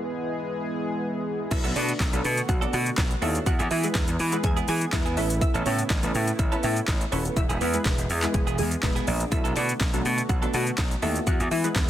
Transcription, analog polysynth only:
Already playing: B3 E4 G#4 B4
1.51 B3 D4 F#4 A4 B4
2.13 B3 D4 F#4 A4 B4
2.62 B3 D4 F#4 A4 D5
3.22 B3 D4 F#4 A4 C#5
3.84 G#3 B3 E4 G#4 B4
4.33 G#3 B3 E4 G#4 B4
4.93 G#3 B3 E4 G#4 B4
5.17 B3 C#4 E4 A4 B4
6.03 B3 C#4 E4 A4 B4
6.52 B3 C#4 E4 A4 B4
7.12 B3 C#4 E4 A4 B4
7.74 G#3 B3 E4 G#4 B4
8.23 G#3 B3 E4 G#4 B4
8.83 G#3 B3 E4 G#4 B4
9.32 A3 B3 D4 F#4 A4
9.94 A3 B3 D4 F#4 A4
10.42 A3 B3 D4 F#4 A4
11.02 A3 B3 D4 F#4 A4
11.64 G#3 B3 E4 G#4 B4

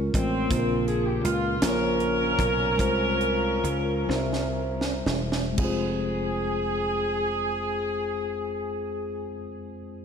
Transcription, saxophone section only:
0.14 F3 C4
0.87 G#4
1.06 G4
1.24 F4
1.63 C#4 F4 A#4
5.58 G#4

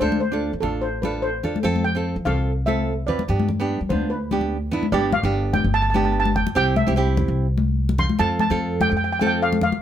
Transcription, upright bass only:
0.01 D2
0.53 D3
0.62 A1
1.64 F2
2.16 F3
2.25 C2
3.29 G2
3.81 G3
3.90 D2
4.92 G1
5.23 G1
5.64 G1
6.56 C2
6.87 C2
7.28 C2
8.19 F2
8.50 F2
8.91 F2

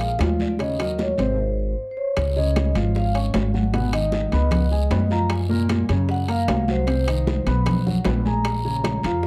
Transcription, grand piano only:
Already playing: G#3 G#4 A#4
0.19 F3 F4 F5
0.59 C#3 C#4 C#5
0.79 F#3 F#4 A#4
1.19 C3 C4 C5
2.36 C#3 C#4 C#5
2.75 F3 F4 F5
3.14 C#4 C#5 C#6
3.54 F#3 F#4 F#5
3.74 B2 B3 B4
3.93 D#3 D#4 D#5
4.33 B3 B4 B5
4.71 G#3 G#4 G#5
4.91 B3 B4 B5
5.10 F3 F4 F5
5.49 A#2 A#3 A#4
5.89 C#3 C#4 C#5
6.28 A#3 A#4 A#5
6.68 F#3 F#4 F#5
6.87 C3 C4 C5
7.07 D#3 D#4 D#5
7.47 B3 B4 B5
7.86 F#3 F#4 F#5
8.06 B3 B4 B5
8.25 G#3 G#4 G#5
8.65 C#3 C#4 C#5
9.05 F3 F4 F5

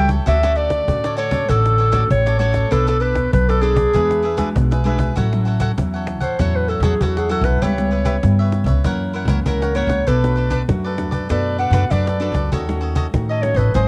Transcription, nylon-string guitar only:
Already playing: E3 G3 C#4 F#4
0.26 D3 A3 C#4 F#4
0.43 A3 C#4 F#4
0.87 A2 A3 C#4 F#4
1.31 A3 C#4 F#4
1.49 D3 A3 C#4 F#4
1.92 A3 C#4 F#4
2.11 A2
2.39 A3 C#4 F#4
2.71 B3 D4 A4 C#5
3.14 D4 A4 C#5
3.33 F#3
3.62 D4 A4 C#5
3.93 E3 G#3 D4 F#4
4.37 G#3 D4 F#4
4.56 B2
4.85 G#3 D4 F#4
5.16 A2 F#3 C#4 E4
5.33 F#3 C#4 E4
5.78 E3 F#3 C#4 E4
6.39 A2 F#3 C#4 E4
6.83 F#3 C#4 E4
7.00 E3
7.30 F#3 C#4 E4
7.62 C#3 G3 B3 E4
7.78 G3 B3 E4
8.23 C#3 G3 B3 E4
8.84 F#2 E3 A#3 C#4
9.28 E3 A#3 C#4
9.46 C#3
9.75 E3 A#3 C#4
10.07 B2 A3 D4 F#4
10.23 A3 D4 F#4
10.68 F#2 A3 D4 F#4
10.98 A3 D4 F#4
11.29 B2 A3 D4 F#4
11.73 A3 D4 F#4
11.90 F#2
12.20 A3 D4 F#4
12.52 D#3 A3 C#4 F#4
12.68 A3 C#4 F#4
13.13 D#3 A3 C#4 F#4
13.43 A3 C#4 F#4
13.74 G#2 F#3 C4 D#4

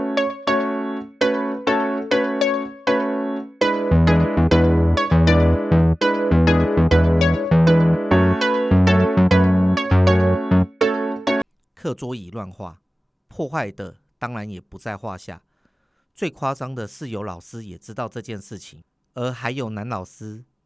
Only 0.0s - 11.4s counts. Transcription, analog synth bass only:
3.91 E2
4.37 E2
4.51 E2
5.11 E2
5.71 E2
6.31 E2
6.77 E2
6.91 E2
7.51 E2
8.11 F#2
8.71 F#2
9.17 F#2
9.31 F#2
9.91 F#2
10.51 F#2

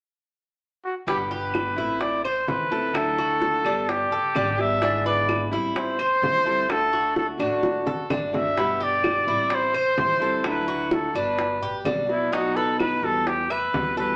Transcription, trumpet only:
0.84 F#4
1.07 G4
1.31 B4
2.01 D5
2.24 C5
2.48 B4
2.95 A4
3.89 G4
4.60 E5
5.06 D5
5.76 C5
6.71 A4
7.17 A4
7.41 F#4
8.35 E5
8.83 D5
9.55 C5
10.48 B4
10.93 A4
11.17 B4
12.10 E4
12.33 F#4
12.56 A4
12.79 B4
13.04 A4
13.27 G4
13.51 B4
13.99 B4

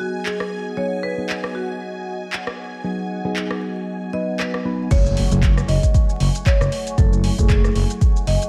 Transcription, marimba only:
0.00 F#4
0.25 G#4
0.77 C#5
1.03 B4
1.55 F#4
4.13 D#5
4.39 B4
4.91 C#5
5.68 D#5
6.46 C#5
6.98 A4
7.50 G#4
8.27 D#5

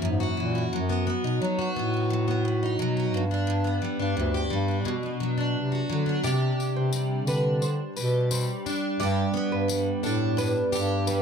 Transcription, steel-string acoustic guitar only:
Already playing: E3 A#3 E4 F#4
0.02 F#2
0.20 F#4
0.37 E3
0.55 E4
0.73 F#3
0.90 B3
1.07 B3
1.24 D#4
1.42 F#3
1.59 F#4
1.76 B3
1.94 D#4
2.10 F#3
2.28 B3
2.45 B3
2.63 D#4
2.79 F#3
2.97 F#4
3.14 G2
3.31 D4
3.47 G2
3.64 B3
3.82 G3
3.99 D4
4.17 G2
4.34 G4
4.50 G3
4.68 D4
4.85 B2
5.03 B3
5.20 F#3
5.38 D4
5.72 F#4
5.90 F#3
6.06 D4
6.24 C3 G4
6.93 G3
7.27 D4
7.97 G4
8.31 G3
8.66 D4
9.00 G2 G4
9.34 B3
9.68 G3
10.03 D4
10.37 G2
10.72 G4
11.08 G3

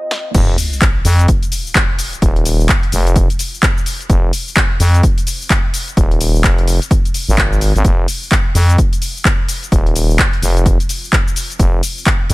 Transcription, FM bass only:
0.35 F1
1.05 F2
2.22 D#1
2.93 F1
4.10 F1
4.80 F2
5.97 D#1
6.44 F1
7.28 G#1
7.76 G#1
7.85 F1
8.55 F2
9.72 D#1
10.42 F1
11.59 F1
12.30 F2

